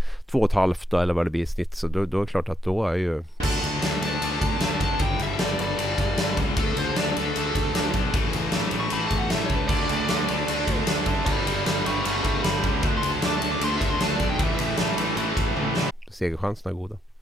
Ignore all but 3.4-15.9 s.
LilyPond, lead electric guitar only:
\new Staff \with { instrumentName = "Lead electric guitar" } { \time 4/4 \key d \major \tempo 4 = 153 r4. a''2 a''8 | g''8 e''8 d''8 d''2 r8 | a'8 c''8 d''8 a'2 r8 | r4 \tuplet 3/2 { r4 cis'''8 b''8 a''8 fis''8 e''8 cis''8 b'8 } |
d''2. r4 | <d'' b''>8 <d'' b''>8 <d'' b''>8 <e'' cis'''>8 <e'' cis'''>8 <e'' cis'''>8 b''8 r8 | \tuplet 3/2 { r8 c'''8 r8 d'''8 a''8 d'''8 c'''8 e''8 c'''8 a''8 d''8 g''8 } | \tuplet 3/2 { e''8 e''8. r16 } r2. | }